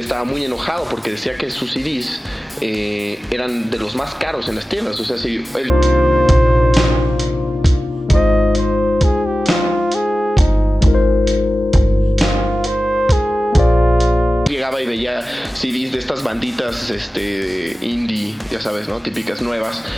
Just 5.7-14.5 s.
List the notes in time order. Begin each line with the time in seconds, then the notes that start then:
Already playing: C2 C3 D#3 A#3 D4 D#4 F4 C5 D5
5.83 closed hi-hat
6.29 A#1, kick, closed hi-hat
6.74 snare, closed hi-hat
7.19 closed hi-hat
7.64 kick, closed hi-hat
8.09 G#1 G#3 D#4, kick, closed hi-hat
8.13 F4 C5 D#5
8.55 C5, closed hi-hat
9.01 C2 G#4, kick, closed hi-hat
9.26 G4
9.46 F4, snare, closed hi-hat
9.92 G#4, closed hi-hat
10.37 G1 D#4, kick, closed hi-hat
10.81 G#1 G#3 D#4, kick, closed hi-hat
10.86 F4 A#4
10.94 C5
11.27 closed hi-hat
11.73 G1, kick, closed hi-hat
12.18 F4, snare, closed hi-hat
12.64 C5, closed hi-hat
13.09 G#4, kick, closed hi-hat
13.52 A#1 A#3 G#4, kick, closed hi-hat
13.57 F4 C5 D5
14.00 closed hi-hat